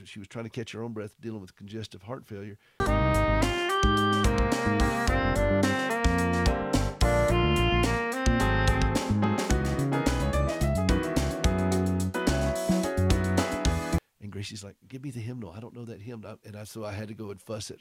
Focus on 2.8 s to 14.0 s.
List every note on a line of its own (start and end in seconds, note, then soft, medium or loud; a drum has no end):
2.80 3.47 C3 medium
2.80 3.47 G#3 medium
2.80 3.47 A#3 medium
2.80 3.47 G4 medium
2.86 2.97 G#1 medium
2.86 3.44 D#4 medium
2.86 closed hi-hat medium
3.00 3.10 C2 medium
3.13 3.24 G#1 medium
3.13 closed hi-hat medium
3.27 3.48 G#1 medium
3.42 3.71 F4 medium
3.42 snare medium
3.42 closed hi-hat medium
3.57 snare soft
3.69 4.26 G4 medium
3.69 closed hi-hat medium
3.83 4.46 G#2 medium
3.83 kick medium
3.97 closed hi-hat medium
4.12 snare soft
4.24 4.63 C3 medium
4.24 4.63 G#3 medium
4.24 5.08 A#3 medium
4.24 4.64 A#3 medium
4.24 4.64 C4 medium
4.24 kick medium
4.24 closed hi-hat medium
4.38 kick medium
4.52 snare medium
4.52 closed hi-hat medium
4.65 4.87 G#2 medium
4.80 4.99 C3 medium
4.80 4.99 G#3 medium
4.80 5.00 A#3 medium
4.80 5.00 G4 medium
4.80 kick medium
4.80 open hi-hat medium
5.07 5.18 G1 medium
5.07 5.85 D3 medium
5.07 5.85 G3 medium
5.07 5.86 A#3 medium
5.07 5.37 C4 medium
5.07 5.86 F4 medium
5.07 kick medium
5.07 closed hi-hat medium
5.22 5.32 F1 medium
5.36 5.46 G1 medium
5.36 5.63 D4 medium
5.36 closed hi-hat medium
5.50 5.70 G2 medium
5.63 5.91 C4 medium
5.63 snare loud
5.63 closed hi-hat medium
5.78 snare soft
5.90 6.74 A#3 medium
5.90 closed hi-hat soft
6.04 6.46 F2 medium
6.04 kick medium
6.04 snare soft
6.18 closed hi-hat medium
6.32 snare soft
6.46 6.85 D3 medium
6.46 6.85 G3 medium
6.46 6.85 A#3 medium
6.46 6.85 C4 medium
6.46 kick medium
6.46 closed hi-hat medium
6.61 muted fretless electric bass stroke soft
6.73 6.85 G1 medium
6.73 snare medium
6.73 closed hi-hat medium
7.01 7.22 A#1 medium
7.01 7.90 D3 medium
7.01 7.90 G#3 medium
7.01 7.90 A#3 medium
7.01 7.33 D4 medium
7.01 7.91 F4 medium
7.01 kick medium
7.01 open hi-hat medium
7.28 7.40 A#1 medium
7.28 7.85 F4 loud
7.28 closed hi-hat medium
7.43 7.53 D2 medium
7.56 7.68 A#1 medium
7.56 closed hi-hat medium
7.72 7.92 A#1 medium
7.83 8.15 A#3 medium
7.83 snare loud
7.83 closed hi-hat medium
8.12 9.24 C4 medium
8.12 closed hi-hat medium
8.26 8.37 A#2 medium
8.26 kick medium
8.39 8.92 G#1 medium
8.39 8.62 F#3 medium
8.39 8.62 A3 medium
8.39 8.62 C4 medium
8.39 8.63 G#4 medium
8.39 closed hi-hat medium
8.67 9.06 F#3 medium
8.67 9.07 A3 medium
8.67 9.07 C4 medium
8.67 9.07 G#4 medium
8.67 kick medium
8.67 closed hi-hat medium
8.82 kick medium
8.95 snare medium
8.95 closed hi-hat medium
9.09 9.30 G#2 medium
9.22 9.42 F#3 medium
9.22 9.42 A3 medium
9.22 9.42 C4 medium
9.22 9.42 G#4 medium
9.22 high tom medium
9.38 snare medium
9.49 9.72 C#2 medium
9.49 9.79 E3 medium
9.49 9.79 B3 medium
9.49 9.80 D#4 medium
9.49 9.80 F#4 medium
9.49 9.70 F#4 medium
9.49 kick loud
9.49 closed hi-hat medium
9.65 snare soft
9.65 closed hi-hat soft
9.78 9.99 C#3 medium
9.78 closed hi-hat medium
9.92 10.60 E3 medium
9.92 10.60 B3 medium
9.92 10.60 D#4 medium
9.92 10.60 G#4 medium
9.92 10.07 A#4 medium
9.92 closed hi-hat soft
10.06 10.16 B1 medium
10.06 10.25 C#4 medium
10.06 10.21 B4 medium
10.06 snare loud
10.06 closed hi-hat medium
10.19 10.30 C#2 medium
10.19 10.34 C#5 medium
10.19 closed hi-hat soft
10.33 10.44 C#2 medium
10.33 10.47 D5 medium
10.33 closed hi-hat soft
10.47 10.66 E4 medium
10.47 10.62 D#5 medium
10.47 snare soft
10.61 10.71 C#2 medium
10.61 10.76 E5 medium
10.61 closed hi-hat medium
10.74 10.95 F#2 medium
10.74 10.90 G#4 soft
10.74 closed hi-hat soft
10.88 11.45 D#3 medium
10.88 11.44 E3 medium
10.88 11.42 B3 medium
10.88 11.08 D#4 medium
10.88 11.45 F#4 medium
10.88 11.03 B4 medium
10.88 kick medium
10.88 closed hi-hat medium
11.03 11.82 E5 medium
11.03 closed hi-hat soft
11.16 11.27 C#2 medium
11.16 snare medium
11.16 closed hi-hat medium
11.30 11.49 C#4 medium
11.30 closed hi-hat soft
11.43 12.07 F#2 medium
11.43 11.99 F#3 medium
11.43 11.99 B3 medium
11.43 11.99 E4 medium
11.43 12.00 G#4 medium
11.43 kick loud
11.43 closed hi-hat medium
11.58 closed hi-hat soft
11.71 11.91 F#4 medium
11.71 closed hi-hat medium
11.86 closed hi-hat soft
12.00 closed hi-hat medium
12.14 12.82 F#3 medium
12.14 12.82 B3 medium
12.14 12.29 E4 medium
12.14 12.29 B4 medium
12.14 closed hi-hat soft
12.27 12.48 C#2 medium
12.27 12.46 C#4 medium
12.27 12.80 E4 medium
12.27 12.80 B4 medium
12.27 12.80 C#5 medium
12.27 12.80 E5 medium
12.27 snare loud
12.27 closed hi-hat medium
12.41 snare soft
12.41 closed hi-hat soft
12.55 open hi-hat medium
12.68 12.79 F#3 medium
12.68 12.87 E4 medium
12.68 snare soft
12.83 13.35 C#4 soft
12.83 13.09 F#4 soft
12.83 13.34 G#4 soft
12.83 13.34 C#5 medium
12.83 muted fretless electric bass stroke soft
12.83 closed hi-hat medium
12.97 13.38 F#2 medium
12.97 closed hi-hat soft
13.09 13.65 F#3 medium
13.09 13.64 B3 medium
13.09 13.29 D#4 medium
13.09 13.37 E4 medium
13.09 13.65 F#4 medium
13.09 kick medium
13.09 closed hi-hat medium
13.24 closed hi-hat soft
13.37 13.89 E4 medium
13.37 13.65 G#4 medium
13.37 13.89 B4 medium
13.37 13.89 E5 medium
13.37 snare loud
13.37 closed hi-hat medium
13.51 13.70 D4 medium
13.51 muted fretless electric bass stroke soft
13.51 closed hi-hat soft
13.65 13.76 E2 medium
13.65 13.98 E3 medium
13.65 13.98 B3 medium
13.65 13.98 D4 medium
13.65 13.98 G#4 medium
13.65 kick loud
13.65 snare soft
13.65 open hi-hat medium
13.92 13.98 E2 loud
13.92 13.98 E4 medium
13.92 closed hi-hat medium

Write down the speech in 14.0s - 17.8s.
And Gracie's like, "Give me the hymnal. I don't know that hymn." And I, so I had to go and fuss at